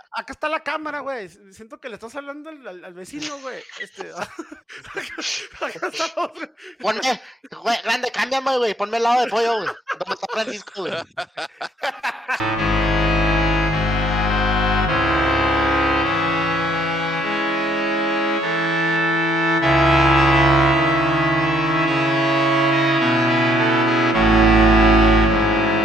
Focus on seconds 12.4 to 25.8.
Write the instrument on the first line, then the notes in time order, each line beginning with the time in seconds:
pipe organ
Already playing: A2 D#4
12.57 G#1 G#2 C#4 E4 G#4
13.71 G#1 G#2 C4 F#4
14.29 C5
14.87 C#2 C#3 C#4 E4 C5
16.05 E3 C#5
17.23 G#3
18.41 E3 A4
19.61 C#2 C#3 C#4 E4 E5
20.74 D#3
21.87 C#3 C#5
22.72 D#5
23.00 B2 C#5
23.29 B4
23.58 A4
23.86 G#4
24.14 A1 A2 C#4 E4 F#4
25.28 G#2 E4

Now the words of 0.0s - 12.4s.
Acá, está la cámara, güey. Siento que le estás hablando al, vecino, güey. Este, acá está otro. Ponme, güey, grande, cámbiame, güey. Ponme el lado de pollo, güey. ¿Dónde está Francisco, güey?